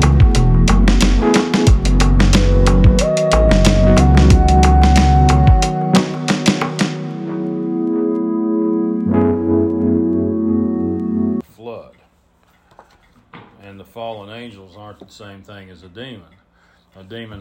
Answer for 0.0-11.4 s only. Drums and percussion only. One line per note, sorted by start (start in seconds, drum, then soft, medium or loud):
0.02 closed hi-hat medium
0.02 darbuka tek medium
0.20 kick medium
0.20 darbuka tek soft
0.35 closed hi-hat medium
0.35 darbuka tek soft
0.54 darbuka tek soft
0.68 closed hi-hat medium
0.68 darbuka tek medium
0.88 snare soft
0.88 darbuka tek soft
1.01 snare loud
1.01 closed hi-hat loud
1.01 darbuka tek soft
1.21 darbuka tek soft
1.34 snare medium
1.34 closed hi-hat medium
1.34 darbuka tek medium
1.54 snare soft
1.54 darbuka tek soft
1.67 kick loud
1.67 closed hi-hat medium
1.67 darbuka tek soft
1.85 closed hi-hat soft
1.85 darbuka tek soft
2.00 closed hi-hat medium
2.00 darbuka tek medium
2.19 snare soft
2.19 darbuka tek soft
2.33 snare loud
2.33 closed hi-hat medium
2.33 darbuka tek soft
2.52 darbuka tek soft
2.67 closed hi-hat medium
2.67 darbuka tek medium
2.84 kick loud
2.84 darbuka tek soft
2.99 closed hi-hat medium
2.99 darbuka tek soft
3.17 closed hi-hat soft
3.17 darbuka tek soft
3.32 closed hi-hat medium
3.32 darbuka tek medium
3.49 snare soft
3.49 darbuka tek soft
3.65 snare loud
3.65 closed hi-hat medium
3.65 darbuka tek medium
3.83 darbuka tek soft
3.97 closed hi-hat medium
3.97 darbuka tek medium
4.15 snare soft
4.15 darbuka tek soft
4.30 kick loud
4.30 closed hi-hat medium
4.30 darbuka tek soft
4.48 closed hi-hat soft
4.48 darbuka tek soft
4.63 closed hi-hat medium
4.63 darbuka tek medium
4.82 snare soft
4.82 darbuka tek soft
4.96 snare loud
4.96 closed hi-hat medium
4.96 darbuka tek soft
5.15 darbuka tek soft
5.29 closed hi-hat medium
5.29 darbuka tek medium
5.47 kick loud
5.47 darbuka tek soft
5.62 closed hi-hat medium
5.62 darbuka tek medium
5.81 darbuka tek soft
5.95 snare loud
5.95 closed hi-hat medium
5.95 darbuka tek medium
6.14 darbuka tek soft
6.28 snare soft
6.28 closed hi-hat medium
6.28 darbuka tek medium
6.46 snare loud
6.46 closed hi-hat medium
6.46 darbuka tek soft
6.61 darbuka tek medium
6.79 snare soft
6.79 closed hi-hat medium
6.79 darbuka tek soft